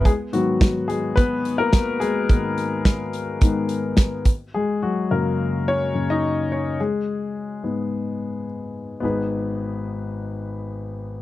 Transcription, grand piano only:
X:1
M:4/4
L:1/16
Q:1/4=107
K:G#m
V:1 name="Grand piano"
[G,G]2 [F,F]4 [G,G]2 [B,B]3 [A,A]3 [G,G]2- | [G,G]2 z12 z2 | [G,G]2 [F,F]2 A4 [Cc]3 [Dd]3 [Cc]2 | [G,G]12 z4 |
[B,DGB]16 |]
V:2 name="Grand piano" clef=bass
z2 [G,,D,B,]12- [G,,D,B,]2 | [G,,D,B,]2 z6 [G,,D,B,]2 z6 | z4 [F,,C,A,]6 [F,,C,A,]2 z4 | z6 [G,,G,B,]8- [G,,G,B,]2 |
G,,,16 |]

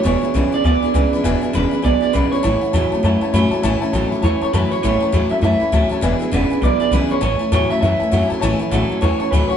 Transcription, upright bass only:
X:1
M:4/4
L:1/8
Q:"Swing" 1/4=201
K:A
V:1 name="Upright bass" clef=bass
E,,, z B,,, z D,, z C,, z | E,,, z E,,, z B,,, z B,,, z | A,,, z E,, z F,, z F,, z | A,,, z A,,, z E,, z F,, z |
A,,, z E,, z F,, z D,, z | E,,, z E,,, z B,,, z B,,, z | A,,, z E,, z F,, z F,, z | A,,, z A,,, z E,, z D,, z |]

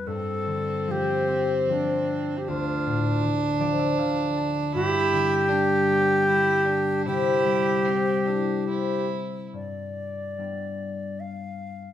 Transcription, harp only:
X:1
M:3/4
L:1/16
Q:1/4=76
K:Gmix
V:1 name="Harp"
z12 | z6 d e f2 a2 | z12 | z12 |
z12 |]
V:2 name="Harp" clef=bass
G,,2 D,2 F,2 C2 F,4 | D,,2 A,,2 D,2 F,2 D,4 | G,,2 D,2 G,2 B,2 G,4 | C,2 G,2 C2 E2 C4 |
G,,4 [G,B,D]8 |]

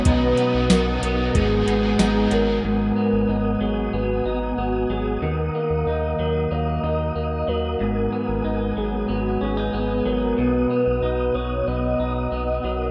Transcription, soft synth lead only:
X:1
M:4/4
L:1/8
Q:1/4=93
K:G#m
V:1 name="Soft synth lead"
B2 A2 G3 A | A3 G F F2 G | A3 A d3 A | A3 G F G2 A |
B2 B c d3 A |]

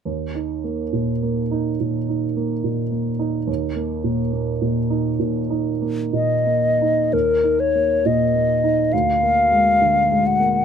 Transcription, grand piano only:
X:1
M:4/4
L:1/8
Q:1/4=68
K:Bbphr
V:1 name="Grand piano"
(3E,, E B, (3B,, B, E (3B,, E B, (3B,, B, E | (3E,, B, B,, (3B, B,, E (3B,, E B, (3B,, B, E | (3E,, E B, (3B,, B, E (3=D,, B, A, (3=D, A, B, |]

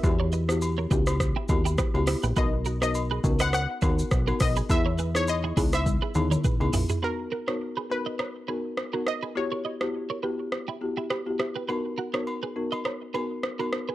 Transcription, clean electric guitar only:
X:1
M:4/4
L:1/16
Q:"Swing 16ths" 1/4=103
K:B
V:1 name="Clean electric guitar"
z [Ac] [Bd] z2 [Ac] [=GB] z2 [EG] z [EG] [GB] z [EG] [GB] | [FB] z [FA] [Ac] z [GB] z [Bd] [Ac] z [GB] z2 [FA] z [GB] | z [Ac] [GB] z2 [EG] [EG] z2 [GB] z [Ac] [GB] z [EG] [EG] | [FB] z [FA] [Ac] z [GB] z [Bd] [Ac] z [GB] z2 [FA] z [GB] |
z [Ac] [Bd] z2 [Ac] [=GB] z2 [EG] z [EG] [GB] z [EG] [GB] | [FB] z [FA] [Ac] z [GB] z [Bd] [Ac] z [GB] z2 [FA] z [GB] |]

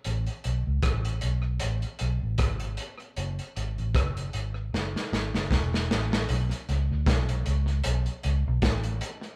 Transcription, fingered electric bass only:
X:1
M:4/4
L:1/16
Q:"Swing 16ths" 1/4=77
K:Bdor
V:1 name="Fingered electric bass" clef=bass
A,,, z B,,, C,, z2 B,,,2 A,,, z B,,, A,,, G,,,2 z2 | F,,, z G,,, A,,, F,,,2 G,,,2 F,,, z G,,, F,,, E,,,2 A,,,2 | B,,, z C,, D,, B,,,2 C,,2 B,,, z C,, B,,, A,,,2 z2 |]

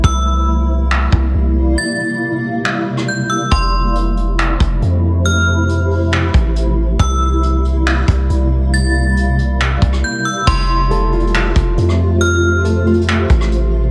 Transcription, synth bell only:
X:1
M:4/4
L:1/8
Q:1/4=138
K:F
V:1 name="Synth bell"
e'2 z6 | a'2 z4 g' e' | c'2 z6 | f'2 z6 |
e'2 z6 | a'2 z4 g' e' | c'2 z6 | f'2 z6 |]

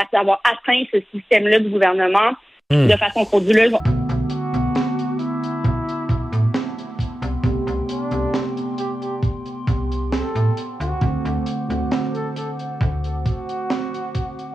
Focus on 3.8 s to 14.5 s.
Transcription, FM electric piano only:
X:1
M:4/4
L:1/16
Q:1/4=67
K:Dmix
V:1 name="FM electric piano"
[D,A,B,F]3 [D,A,B,F]8- [D,A,B,F]3 z2 | [C,A,B,G]3 [C,A,B,G]8- [C,A,B,G]3 z2 | [D,A,CF]3 [D,A,CF]12- [D,A,CF] |]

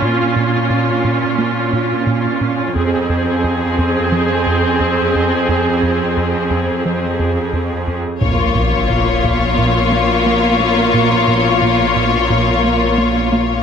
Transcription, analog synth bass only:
X:1
M:4/4
L:1/8
Q:1/4=88
K:Bbm
V:1 name="Analog synth bass" clef=bass
B,, B,, B,, B,, B, B,, B,, B,, | F,, F,, F,, F,, F, F,, F,, F,, | F,, F,, F,, F,, F, F,, F,, F,, | B,, B,, B,, B,, B,, B, B, B, |
B,, B,, B,, B,, B,, B, B, B, |]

